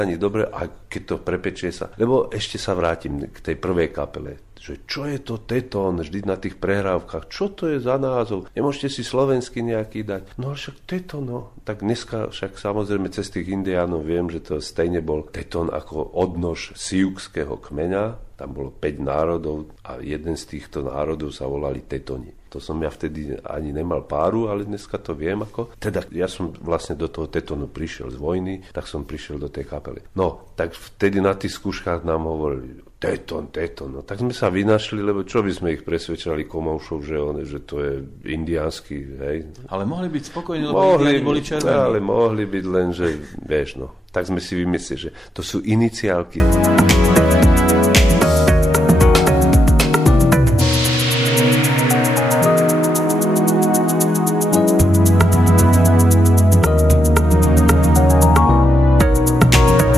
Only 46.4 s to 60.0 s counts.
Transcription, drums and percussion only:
46.52 shaker
46.64 shaker
46.78 cross-stick, high conga, shaker
46.90 kick, clap, low conga, shaker
47.04 high conga, shaker
47.16 low conga, shaker
47.31 high conga, shaker
47.43 kick, shaker
47.57 shaker
47.69 shaker
47.83 shaker
47.95 kick, clap, shaker
48.10 high conga, shaker
48.22 cross-stick, open hi-hat, shaker
48.36 shaker
48.48 kick, low conga, shaker
48.63 shaker
48.75 cross-stick, shaker
48.89 high conga, shaker
49.01 kick, low conga, shaker
49.15 snare, high conga, shaker
49.27 cross-stick, low conga, shaker
49.42 high conga, shaker
49.53 kick, shaker
49.68 kick, shaker
49.80 snare, shaker
49.94 cross-stick, shaker
50.06 kick, high tom, shaker
50.20 high conga, shaker
50.32 mid tom, shaker
50.47 floor tom, shaker
50.59 shaker
50.73 shaker
50.85 shaker
50.99 shaker
51.11 shaker
51.26 shaker
51.37 shaker
51.52 shaker
51.64 shaker
51.78 shaker
51.90 shaker
52.05 shaker
52.17 shaker
52.31 shaker
52.43 shaker
52.57 shaker
52.69 shaker
52.84 shaker
52.95 shaker
53.10 shaker
53.22 shaker
53.36 shaker
53.48 shaker
53.62 shaker
53.74 shaker
53.89 shaker
54.01 shaker
54.15 shaker
54.27 shaker
54.41 shaker
54.53 shaker
54.68 shaker
54.79 low conga, shaker
54.94 shaker
55.06 shaker
55.20 cross-stick, high conga, shaker
55.32 low conga, shaker
55.46 high conga, shaker
55.59 low conga, shaker
55.73 high conga, shaker
55.85 shaker
55.99 shaker
56.11 shaker
56.26 shaker
56.38 shaker
56.52 high conga, shaker
56.64 cross-stick, shaker
56.79 shaker
56.90 low conga, shaker
57.05 shaker
57.17 cross-stick, shaker
57.31 high conga, shaker
57.43 low conga, shaker
57.57 high conga, shaker
57.69 cross-stick, low conga, shaker
57.83 high conga, shaker
57.95 shaker
58.10 shaker
58.22 high conga, shaker
58.36 cross-stick, shaker
59.01 kick, low conga, shaker
59.15 shaker
59.27 shaker
59.41 cross-stick, high conga, shaker
59.53 kick, clap, low conga, shaker
59.67 high conga, shaker
59.79 low conga, shaker
59.94 shaker

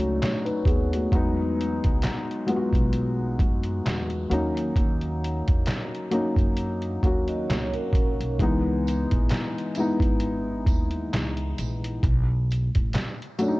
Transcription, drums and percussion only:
0.00 closed hi-hat
0.22 snare, clap, closed hi-hat
0.46 closed hi-hat
0.65 kick, closed hi-hat
0.93 closed hi-hat
1.12 kick, closed hi-hat
1.61 closed hi-hat
1.84 kick, closed hi-hat
2.02 snare, clap, closed hi-hat
2.31 closed hi-hat
2.48 closed hi-hat
2.73 kick, closed hi-hat
2.93 closed hi-hat
3.39 kick, closed hi-hat
3.63 closed hi-hat
3.86 snare, clap, closed hi-hat
4.10 closed hi-hat
4.31 closed hi-hat
4.57 closed hi-hat
4.76 kick, closed hi-hat
5.01 closed hi-hat
5.24 closed hi-hat
5.48 kick, closed hi-hat
5.66 snare, clap, closed hi-hat
5.95 closed hi-hat
6.11 closed hi-hat
6.36 kick, closed hi-hat
6.57 closed hi-hat
6.82 closed hi-hat
7.03 kick, closed hi-hat
7.28 closed hi-hat
7.50 snare, clap, closed hi-hat
7.74 closed hi-hat
7.93 kick, closed hi-hat
8.21 closed hi-hat
8.39 kick, closed hi-hat
8.87 closed hi-hat, tambourine
9.11 kick, closed hi-hat
9.29 snare, clap, closed hi-hat
9.58 closed hi-hat
9.75 closed hi-hat, tambourine
10.00 kick, closed hi-hat
10.20 closed hi-hat
10.66 kick, closed hi-hat, tambourine
10.91 closed hi-hat
11.13 snare, clap, closed hi-hat
11.37 closed hi-hat
11.58 closed hi-hat, tambourine
11.84 closed hi-hat
12.03 kick, closed hi-hat
12.50 closed hi-hat, tambourine
12.75 kick, closed hi-hat
12.93 snare, clap, closed hi-hat
13.22 closed hi-hat
13.38 closed hi-hat, tambourine

